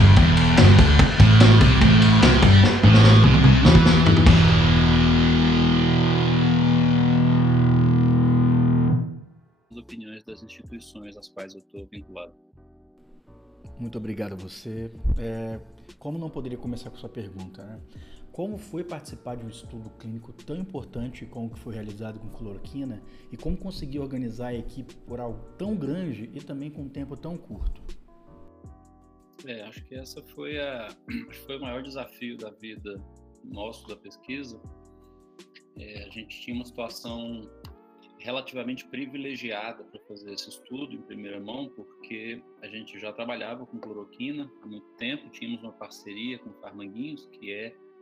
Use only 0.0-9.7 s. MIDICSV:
0, 0, Header, 1, 4, 480
1, 0, Start_track
1, 0, Tempo, 408998
1, 1170, Time_signature, 4, 2, 24, 8
1, 11389, End_track
2, 0, Start_track
2, 0, Title_t, "Distorted electric guitar"
2, 0, Program_c, 0, 30
2, 0, Note_on_c, 0, 43, 105
2, 192, Note_off_c, 0, 43, 0
2, 197, Note_on_c, 0, 40, 108
2, 676, Note_off_c, 0, 40, 0
2, 681, Note_on_c, 0, 43, 88
2, 915, Note_on_c, 0, 50, 104
2, 918, Note_off_c, 0, 43, 0
2, 1156, Note_off_c, 0, 50, 0
2, 1401, Note_on_c, 0, 45, 109
2, 1872, Note_off_c, 0, 45, 0
2, 1877, Note_on_c, 0, 48, 106
2, 2117, Note_off_c, 0, 48, 0
2, 2124, Note_on_c, 0, 45, 105
2, 2601, Note_off_c, 0, 45, 0
2, 2605, Note_on_c, 0, 48, 93
2, 2841, Note_off_c, 0, 48, 0
2, 2841, Note_on_c, 0, 55, 116
2, 3079, Note_off_c, 0, 55, 0
2, 3331, Note_on_c, 0, 45, 112
2, 3804, Note_off_c, 0, 45, 0
2, 3809, Note_on_c, 0, 48, 107
2, 4033, Note_off_c, 0, 48, 0
2, 4047, Note_on_c, 0, 48, 116
2, 4291, Note_off_c, 0, 48, 0
2, 4291, Note_on_c, 0, 52, 114
2, 4995, Note_on_c, 0, 40, 94
2, 5004, Note_off_c, 0, 52, 0
2, 5020, Note_on_c, 0, 47, 104
2, 5039, Note_on_c, 0, 52, 97
2, 10419, Note_off_c, 0, 40, 0
2, 10444, Note_off_c, 0, 47, 0
2, 10463, Note_off_c, 0, 52, 0
2, 11389, End_track
3, 0, Start_track
3, 0, Title_t, "Picked electric bass"
3, 0, Program_c, 1, 34
3, 0, Note_on_c, 1, 31, 80
3, 192, Note_off_c, 1, 31, 0
3, 207, Note_on_c, 1, 28, 95
3, 655, Note_off_c, 1, 28, 0
3, 698, Note_on_c, 1, 31, 99
3, 918, Note_off_c, 1, 31, 0
3, 928, Note_on_c, 1, 38, 88
3, 1153, Note_off_c, 1, 38, 0
3, 1407, Note_on_c, 1, 33, 104
3, 1856, Note_off_c, 1, 33, 0
3, 1893, Note_on_c, 1, 36, 92
3, 2115, Note_off_c, 1, 36, 0
3, 2134, Note_on_c, 1, 33, 106
3, 2580, Note_off_c, 1, 33, 0
3, 2618, Note_on_c, 1, 36, 101
3, 2838, Note_off_c, 1, 36, 0
3, 2853, Note_on_c, 1, 43, 97
3, 3076, Note_off_c, 1, 43, 0
3, 3337, Note_on_c, 1, 33, 100
3, 3781, Note_off_c, 1, 33, 0
3, 3810, Note_on_c, 1, 36, 86
3, 4034, Note_off_c, 1, 36, 0
3, 4052, Note_on_c, 1, 36, 107
3, 4275, Note_off_c, 1, 36, 0
3, 4295, Note_on_c, 1, 40, 94
3, 4966, Note_off_c, 1, 40, 0
3, 5011, Note_on_c, 1, 28, 94
3, 10387, Note_off_c, 1, 28, 0
3, 11389, End_track
4, 0, Start_track
4, 0, Title_t, "Drums"
4, 191, Note_on_c, 9, 51, 94
4, 200, Note_on_c, 9, 36, 104
4, 308, Note_off_c, 9, 51, 0
4, 317, Note_off_c, 9, 36, 0
4, 433, Note_on_c, 9, 51, 89
4, 550, Note_off_c, 9, 51, 0
4, 672, Note_on_c, 9, 51, 119
4, 679, Note_on_c, 9, 38, 107
4, 789, Note_off_c, 9, 51, 0
4, 796, Note_off_c, 9, 38, 0
4, 920, Note_on_c, 9, 51, 79
4, 923, Note_on_c, 9, 36, 100
4, 1037, Note_off_c, 9, 51, 0
4, 1041, Note_off_c, 9, 36, 0
4, 1165, Note_on_c, 9, 36, 121
4, 1166, Note_on_c, 9, 51, 117
4, 1283, Note_off_c, 9, 36, 0
4, 1283, Note_off_c, 9, 51, 0
4, 1404, Note_on_c, 9, 51, 84
4, 1406, Note_on_c, 9, 36, 110
4, 1522, Note_off_c, 9, 51, 0
4, 1523, Note_off_c, 9, 36, 0
4, 1645, Note_on_c, 9, 51, 109
4, 1652, Note_on_c, 9, 38, 125
4, 1762, Note_off_c, 9, 51, 0
4, 1769, Note_off_c, 9, 38, 0
4, 1886, Note_on_c, 9, 51, 81
4, 1888, Note_on_c, 9, 36, 111
4, 2004, Note_off_c, 9, 51, 0
4, 2006, Note_off_c, 9, 36, 0
4, 2127, Note_on_c, 9, 51, 108
4, 2130, Note_on_c, 9, 36, 104
4, 2244, Note_off_c, 9, 51, 0
4, 2247, Note_off_c, 9, 36, 0
4, 2368, Note_on_c, 9, 51, 78
4, 2486, Note_off_c, 9, 51, 0
4, 2609, Note_on_c, 9, 51, 103
4, 2616, Note_on_c, 9, 38, 117
4, 2726, Note_off_c, 9, 51, 0
4, 2733, Note_off_c, 9, 38, 0
4, 2846, Note_on_c, 9, 36, 104
4, 2846, Note_on_c, 9, 51, 76
4, 2963, Note_off_c, 9, 51, 0
4, 2964, Note_off_c, 9, 36, 0
4, 3092, Note_on_c, 9, 38, 67
4, 3210, Note_off_c, 9, 38, 0
4, 3325, Note_on_c, 9, 48, 79
4, 3442, Note_off_c, 9, 48, 0
4, 3450, Note_on_c, 9, 38, 74
4, 3566, Note_off_c, 9, 38, 0
4, 3566, Note_on_c, 9, 38, 88
4, 3683, Note_off_c, 9, 38, 0
4, 3796, Note_on_c, 9, 47, 82
4, 3913, Note_off_c, 9, 47, 0
4, 3918, Note_on_c, 9, 47, 71
4, 4035, Note_on_c, 9, 45, 85
4, 4036, Note_off_c, 9, 47, 0
4, 4152, Note_off_c, 9, 45, 0
4, 4281, Note_on_c, 9, 38, 101
4, 4399, Note_off_c, 9, 38, 0
4, 4402, Note_on_c, 9, 36, 86
4, 4519, Note_off_c, 9, 36, 0
4, 4526, Note_on_c, 9, 38, 92
4, 4643, Note_off_c, 9, 38, 0
4, 4767, Note_on_c, 9, 43, 110
4, 4884, Note_off_c, 9, 43, 0
4, 4887, Note_on_c, 9, 43, 99
4, 5005, Note_off_c, 9, 43, 0
4, 5005, Note_on_c, 9, 36, 109
4, 5006, Note_on_c, 9, 49, 99
4, 5122, Note_off_c, 9, 36, 0
4, 5123, Note_off_c, 9, 49, 0
4, 11389, End_track
0, 0, End_of_file